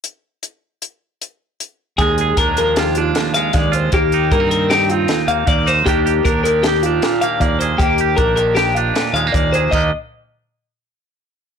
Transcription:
<<
  \new Staff \with { instrumentName = "Clean electric guitar" } { \time 5/4 \key ees \major \tempo 4 = 155 r1 r4 | aes'4 bes'8 bes'8 g'8 f'4 f''8 d''8 c''8 | g'4 bes'8 bes'8 g'8 f'4 f''8 d''8 c''8 | g'4 bes'8 bes'8 g'8 f'4 f''8 d''8 c''8 |
g'4 bes'8 bes'8 g'8 f'4 f''8 d''8 c''8 | ees''8 r1 r8 | }
  \new Staff \with { instrumentName = "Clean electric guitar" } { \time 5/4 \key ees \major << { r1 r4 | aes8 aes'8 d'4 f'8 d'4 aes8 aes8 f'8 | bes8 ees'8 bes16 c'8. ees'8 c'4 bes8 bes8 ees'8 | <ees bes d' g'>8 g'8 d'4 g'8 d'4 bes8 bes8 aes'8 |
bes8 g'8 d'4 g'8 d'4 aes16 bes16 bes8 aes'8 | <ees bes d' g'>8 r1 r8 | } \\ { r1 r4 | ees,4. f4. ees,4 ees,4 | ees,4. ees4. ees,4 ees,4 | ees,4. ees4. bes,4 ees,4 |
ees,4. ees4. bes,4 ees,4 | ees,8 r1 r8 | } >> }
  \new Staff \with { instrumentName = "Fingered electric bass" } { \clef bass \time 5/4 \key ees \major r1 r4 | ees,4 ees,2 r4 ees,4 | ees,4 g,2 r8 ees,8 ees,4 | ees,4 ees,2 r4 ees,4 |
ees,4 bes,,2 r8 ees,8 ees,4 | ees,8 r1 r8 | }
  \new DrumStaff \with { instrumentName = "Drums" } \drummode { \time 5/4 hh4 hh4 hh4 hh4 hh4 | <hh bd>8 hh8 <hh bd>8 hh8 <hh sn>8 hh8 <hh sn>8 hh8 <hh bd sn>8 hh8 | <hh bd>8 hh8 <hh bd>8 hh8 <hh sn>8 hh8 <hh sn>8 hh8 <hh bd>8 hh8 | <hh bd>8 hh8 <hh bd>8 hh8 <hh sn>8 hh8 <hh sn>8 hh8 <hh bd>8 hh8 |
<hh bd>8 hh8 <hh bd>8 hh8 <hh sn>8 hh8 <hh sn>8 hh8 <hh bd>8 hh8 | <cymc bd>4 r4 r4 r4 r4 | }
>>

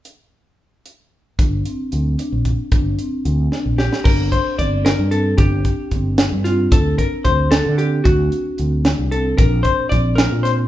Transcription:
<<
  \new Staff \with { instrumentName = "Hollow-body jazz guitar" } { \time 5/8 \key g \minor \tempo 4 = 112 r2 r8 | r2 r8 | r2 g'8 | bes'8 c''8 d''8 bes'8 a'8 |
g'2 f'8 | a'8 bes'8 c''8 a'8 g'8 | fis'2 a'8 | bes'8 c''8 d''8 bes'8 c''8 | }
  \new Staff \with { instrumentName = "Marimba" } { \time 5/8 \key g \minor r2 r8 | d'8 c'8 c'8 d'4 | d'8 c'8 c'8 d'4 | d'4 c'8 d'8 c'8 |
d'4 c'8 d'8 c'8 | d'4 c'8 d'8 c'8 | d'4 c'8 d'8 c'8 | d'4 c'8 d'8 c'8 | }
  \new Staff \with { instrumentName = "Fretless electric bass" } { \clef bass \time 5/8 \key g \minor r2 r8 | g,,8 r8 d,8 r16 bes,,8 r16 | g,,8 r8 d,8 r16 bes,,8 r16 | g,,8 r8 g,,8. g,8. |
g,,8 r8 g,,8. g,8. | d,8 r8 d,8. d8. | d,8 r8 d,8. c,8. | bes,,8 r8 bes,,8. bes,8. | }
  \new DrumStaff \with { instrumentName = "Drums" } \drummode { \time 5/8 hh4. hh4 | <hh bd>8 hh8 hh8 hh8 <hh bd>8 | <hh bd>8 hh8 hh8 sn8 sn16 sn16 | <cymc bd>8 <hh bd>8 <hh bd>8 <hh sn>8 hh8 |
<hh bd>8 <hh bd>8 <hh bd>8 <hh sn>8 <hh sn>8 | <hh bd>8 <hh bd>8 <hh bd>8 <hh sn>8 hh8 | <hh bd>8 hh8 hh8 <hh sn>8 hh8 | <hh bd>8 <hh bd>8 <hh bd sn>8 <hh sn>8 <hh sn>8 | }
>>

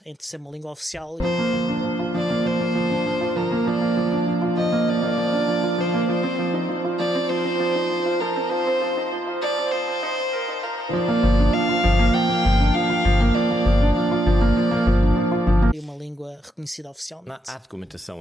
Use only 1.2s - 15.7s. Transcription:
<<
  \new Staff \with { instrumentName = "Violin" } { \time 4/4 \key f \mixolydian \tempo 4 = 99 c''4 r8 d''8 c''4. bes'8 | d''4 r8 ees''8 d''4. c''8 | c''4 r8 d''8 c''4. bes'8 | c''4 r8 d''8 c''4. bes'8 |
d''4 f''4 g''4 f''4 | d''4 d''2~ d''8 r8 | }
  \new Staff \with { instrumentName = "Felt piano" } { \time 4/4 \key f \mixolydian f16 bes16 f16 d'16 f16 f'16 f16 bes16 f16 bes16 f16 d'16 f16 f'16 f16 bes16 | f16 bes16 f16 d'16 f16 f'16 f16 bes16 f16 bes16 f16 d'16 f16 f'16 f16 bes16 | f16 c'16 f16 ees'16 f16 f'16 f16 c'16 f16 c'16 f16 ees'16 f16 f'16 f16 c'16 | f16 c'16 f16 ees'16 f16 f'16 f16 c'16 f16 c'16 ees'16 c'16 bes'16 ees'16 f'16 c''16 |
f16 bes16 f16 d'16 f16 f'16 f16 bes16 f16 bes16 f16 d'16 f16 f'16 f16 bes16 | f16 bes16 f16 d'16 f16 f'16 f16 bes16 f16 bes16 f16 d'16 f16 f'16 f16 bes16 | }
  \new Staff \with { instrumentName = "Analog synth bass" } { \clef bass \time 4/4 \key f \mixolydian r8 g,,8 r8 g,,8 r8 g,,8 r8 g,,8 | r8 g,,8 r8 g,,8 r8 g,,8 r8 g,,8 | r8 f,,8 r8 f,,8 r8 f,,8 r8 f,,8 | r8 f,,8 r8 f,,8 r8 f,,8 r8 f,,8 |
r8 g,,8 r8 g,,8 r8 g,,8 r8 g,,8 | r8 g,,8 r8 g,,8 r8 g,,8 r8 g,,8 | }
>>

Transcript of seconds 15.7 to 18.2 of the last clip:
e uma língua reconhecida oficialmente. Não, há documentação